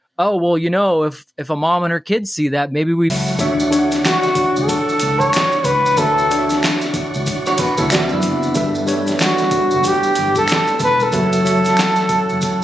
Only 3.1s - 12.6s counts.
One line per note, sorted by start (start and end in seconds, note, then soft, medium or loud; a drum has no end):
3.10 3.37 C#2 medium
3.10 3.35 E3 medium
3.10 3.41 F#3 medium
3.10 3.35 A3 medium
3.10 3.36 F#4 medium
3.10 3.39 F#4 medium
3.10 3.40 A4 medium
3.10 3.40 C#5 medium
3.10 7.87 C#5 medium
3.10 3.37 E5 medium
3.10 3.41 F#5 medium
3.10 3.41 A5 medium
3.10 3.41 B5 medium
3.27 maracas soft
3.38 3.97 D2 medium
3.38 3.65 D3 loud
3.38 7.86 E3 medium
3.38 8.51 D4 medium
3.38 3.65 D4 medium
3.38 8.51 F#4 medium
3.38 3.65 F#4 medium
3.38 3.66 C#5 medium
3.38 3.66 E5 loud
3.38 kick loud
3.38 closed hi-hat medium
3.38 maracas medium
3.60 maracas medium
3.70 4.70 D3 medium
3.70 4.70 D4 medium
3.70 4.71 F#4 medium
3.70 4.71 C#5 medium
3.70 3.80 E5 medium
3.70 closed hi-hat medium
3.70 maracas medium
3.79 4.75 F#5 loud
3.91 snare soft
3.91 closed hi-hat soft
3.91 maracas soft
4.05 4.64 F#4 loud
4.05 finger snap medium
4.05 snare loud
4.05 clap medium
4.05 closed hi-hat medium
4.05 maracas medium
4.23 snare soft
4.23 maracas medium
4.35 muted fingered electric bass stroke soft
4.35 kick medium
4.35 closed hi-hat medium
4.35 maracas medium
4.56 4.68 C#2 medium
4.56 maracas soft
4.63 4.69 G#4 medium
4.68 5.20 A4 medium
4.68 kick medium
4.68 closed hi-hat medium
4.68 maracas medium
4.89 maracas medium
5.00 5.30 C#2 loud
5.00 closed hi-hat medium
5.00 maracas medium
5.19 5.60 C#5 loud
5.19 kick medium
5.19 maracas medium
5.33 finger snap medium
5.33 snare loud
5.33 closed hi-hat medium
5.33 maracas medium
5.37 clap medium
5.52 maracas soft
5.60 5.66 C#5 medium
5.64 5.94 C#2 loud
5.64 5.99 B4 loud
5.64 kick medium
5.64 closed hi-hat medium
5.64 maracas medium
5.86 maracas medium
5.97 6.56 D2 loud
5.97 6.23 D3 medium
5.97 6.23 D4 medium
5.97 6.24 F#4 medium
5.97 6.62 A4 loud
5.97 6.24 C#5 medium
5.97 6.24 E5 medium
5.97 kick loud
5.97 closed hi-hat medium
5.97 maracas medium
6.18 maracas medium
6.29 7.29 D3 medium
6.29 7.29 D4 medium
6.29 7.29 F#4 medium
6.29 7.30 C#5 medium
6.29 6.38 D5 medium
6.29 closed hi-hat medium
6.29 maracas medium
6.39 7.33 E5 medium
6.49 snare soft
6.49 closed hi-hat soft
6.49 maracas soft
6.63 finger snap medium
6.63 snare loud
6.63 clap medium
6.63 closed hi-hat medium
6.63 maracas medium
6.81 snare soft
6.81 maracas soft
6.94 muted fingered electric bass stroke soft
6.94 kick loud
6.94 closed hi-hat medium
6.94 maracas soft
7.14 7.26 C#2 medium
7.14 maracas medium
7.26 kick medium
7.26 closed hi-hat medium
7.26 maracas medium
7.46 7.59 F#4 medium
7.46 7.59 C#5 medium
7.46 maracas medium
7.58 7.77 F#4 medium
7.58 7.77 B4 medium
7.58 muted fingered electric bass stroke soft
7.58 kick loud
7.58 closed hi-hat medium
7.58 maracas medium
7.77 7.90 C#2 medium
7.77 7.91 E4 medium
7.77 7.90 A4 medium
7.77 kick medium
7.77 maracas medium
7.90 8.09 D2 loud
7.90 8.54 C3 medium
7.90 8.45 D3 medium
7.90 11.10 E3 medium
7.90 8.10 C4 medium
7.90 8.45 D4 medium
7.90 8.45 F#4 medium
7.90 8.10 F#4 medium
7.90 8.00 D5 medium
7.90 finger snap medium
7.90 closed hi-hat medium
7.90 maracas medium
7.94 snare loud
7.94 clap medium
7.99 8.49 E5 loud
8.09 8.23 F#2 medium
8.09 8.54 B3 medium
8.09 8.54 E4 medium
8.09 maracas soft
8.21 8.53 F#1 loud
8.21 closed hi-hat medium
8.21 maracas medium
8.43 maracas medium
8.55 9.14 G1 medium
8.55 8.81 G3 loud
8.55 11.11 G3 medium
8.55 12.64 A3 medium
8.55 11.11 B3 medium
8.55 8.82 D4 medium
8.55 8.82 A4 medium
8.55 8.82 B4 medium
8.55 8.82 E5 loud
8.55 kick loud
8.55 closed hi-hat medium
8.55 maracas medium
8.75 maracas medium
8.86 9.86 G3 medium
8.86 9.86 D4 medium
8.86 9.87 A4 medium
8.86 9.87 B4 medium
8.86 9.87 C#5 loud
8.86 closed hi-hat medium
8.86 maracas soft
9.06 snare soft
9.06 closed hi-hat soft
9.06 maracas soft
9.19 finger snap medium
9.19 snare loud
9.19 clap loud
9.19 closed hi-hat medium
9.19 maracas medium
9.23 9.88 F#4 medium
9.38 snare soft
9.38 maracas soft
9.51 muted fingered electric bass stroke soft
9.51 kick medium
9.51 closed hi-hat medium
9.51 maracas medium
9.71 9.84 F#1 medium
9.71 maracas soft
9.83 10.37 G4 loud
9.83 kick medium
9.83 closed hi-hat medium
9.83 maracas medium
10.03 maracas medium
10.15 10.46 G1 medium
10.15 closed hi-hat medium
10.15 maracas medium
10.35 10.78 A4 medium
10.35 kick medium
10.35 maracas medium
10.48 finger snap medium
10.48 closed hi-hat medium
10.48 maracas medium
10.52 snare loud
10.52 clap medium
10.67 maracas soft
10.79 11.10 E1 loud
10.79 11.04 B4 loud
10.79 kick loud
10.79 closed hi-hat medium
10.79 maracas medium
11.00 12.64 A4 loud
11.00 maracas soft
11.12 11.72 F#1 loud
11.12 12.64 E3 medium
11.12 11.39 F#3 medium
11.12 12.64 C#4 medium
11.12 11.39 F#4 medium
11.12 12.64 F#4 medium
11.12 11.39 A4 medium
11.12 11.40 C#5 medium
11.12 11.40 E5 medium
11.12 kick loud
11.12 closed hi-hat medium
11.12 maracas medium
11.33 closed hi-hat medium
11.33 maracas medium
11.44 12.44 F#3 medium
11.44 12.44 F#4 medium
11.44 12.45 A4 medium
11.44 12.45 C#5 medium
11.44 12.45 E5 medium
11.44 closed hi-hat medium
11.44 maracas soft
11.64 snare soft
11.64 closed hi-hat soft
11.64 maracas soft
11.77 finger snap medium
11.77 snare loud
11.77 clap loud
11.77 closed hi-hat medium
11.77 maracas medium
11.96 snare soft
11.96 maracas soft
12.09 muted fingered electric bass stroke soft
12.09 kick loud
12.09 closed hi-hat medium
12.09 maracas medium
12.29 12.43 F#1 medium
12.29 maracas soft
12.41 kick medium
12.41 closed hi-hat medium
12.41 maracas medium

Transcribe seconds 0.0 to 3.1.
oh well you know if if a mom and her kids see that maybe we